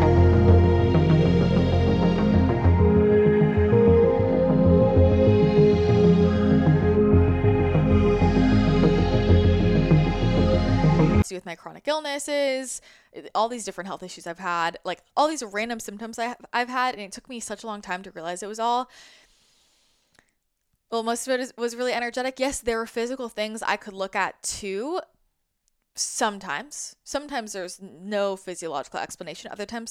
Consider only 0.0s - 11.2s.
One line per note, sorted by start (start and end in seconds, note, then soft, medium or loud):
0.00 2.77 F1 medium
0.00 2.76 C3 medium
0.00 0.11 D#3 loud
0.00 2.76 F3 medium
0.00 2.76 G#3 medium
0.00 2.14 F4 medium
0.00 2.79 A#4 medium
0.17 0.31 F2 medium
0.33 0.47 A#2 medium
0.48 0.57 F2 loud
0.64 0.73 F2 medium
0.79 0.88 G#2 medium
0.94 1.08 D#3 medium
1.10 1.19 D#3 medium
1.25 1.39 F2 medium
1.41 1.54 A#2 medium
1.56 1.65 F2 loud
1.72 1.81 F2 medium
1.87 1.96 G#2 medium
2.02 2.16 D#3 medium
2.18 2.27 D#3 loud
2.34 2.47 F2 medium
2.49 2.63 A#2 medium
2.64 2.74 F2 loud
2.79 2.89 F2 loud
2.79 11.23 F3 medium
2.79 11.23 G#3 medium
2.79 11.23 C4 medium
2.79 11.23 G#4 medium
2.79 3.69 G#4 loud
2.95 3.04 F2 medium
3.11 3.20 G#2 medium
3.26 3.40 D#3 medium
3.41 3.51 D#3 loud
3.57 3.71 F2 medium
3.72 3.86 A#2 medium
3.72 4.05 A#4 loud
3.88 3.97 F2 loud
4.03 4.13 F2 medium
4.03 5.26 C5 loud
4.19 4.28 G#2 medium
4.34 4.48 D#3 medium
4.50 4.59 D#3 loud
4.65 4.79 F2 medium
4.80 4.94 A#2 medium
4.96 5.05 F2 loud
5.11 5.21 F2 medium
5.27 5.36 G#2 medium
5.27 7.09 G#4 loud
5.42 5.56 D#3 medium
5.58 5.67 D#3 medium
5.73 5.87 F2 medium
5.89 6.03 A#2 medium
6.04 6.14 F2 loud
6.20 6.29 F2 medium
6.35 6.45 G#2 medium
6.51 6.65 D#3 medium
6.66 6.76 D#3 loud
6.82 6.96 F2 medium
6.97 7.11 A#2 medium
7.13 7.22 F2 loud
7.28 7.37 F2 medium
7.44 7.53 G#2 medium
7.59 7.73 D#3 medium
7.75 7.84 D#3 loud
7.90 8.04 F2 medium
8.06 8.20 A#2 medium
8.21 8.30 F2 loud
8.36 8.46 F2 medium
8.52 8.61 G#2 medium
8.67 8.81 D#3 medium
8.83 8.92 D#3 loud
8.98 9.12 F2 medium
9.14 9.28 A#2 medium
9.29 9.38 F2 loud
9.45 9.54 F2 medium
9.60 9.69 G#2 medium
9.75 9.89 D#3 medium
9.91 10.00 D#3 loud
10.06 10.20 F2 medium
10.22 10.36 A#2 medium
10.37 10.47 F2 loud
10.53 10.62 F2 medium
10.68 10.78 G#2 medium
10.84 10.98 D#3 medium
10.99 11.09 D#3 loud
11.15 11.23 F2 medium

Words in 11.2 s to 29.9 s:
to do with my chronic illnesses all these different health issues i've had like all these random symptoms I have, i've had and it took me such a long time to realize it was all well most of it was really energetic. Yes there were physical things i could look at too sometimes. Sometimes there's no physiological explanation. Other times